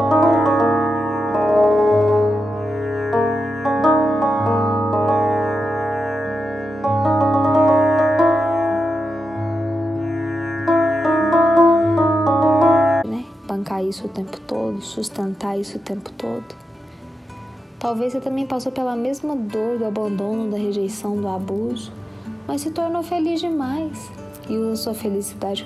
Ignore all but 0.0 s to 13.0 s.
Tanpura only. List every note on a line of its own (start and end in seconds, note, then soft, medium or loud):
0.00 1.28 C#2 soft
0.00 1.90 G#2 soft
0.00 0.04 C#3 soft
0.00 0.67 C#3 soft
0.67 2.53 C#3 soft
1.28 3.76 C#2 soft
1.90 4.37 G#2 soft
2.53 3.14 C#3 soft
3.14 5.00 C#3 soft
3.76 6.24 C#2 soft
4.38 6.86 G#2 soft
5.00 5.62 C#3 soft
5.62 7.48 C#3 medium
6.25 8.70 C#2 soft
6.86 9.34 G#2 soft
7.48 8.09 C#3 medium
8.09 9.95 C#3 soft
8.70 11.20 C#2 soft
9.35 11.82 G#2 soft
9.95 10.58 C#3 soft
10.58 12.43 C#3 medium
11.20 13.03 C#2 soft
11.82 13.03 G#2 soft
12.43 13.03 C#3 medium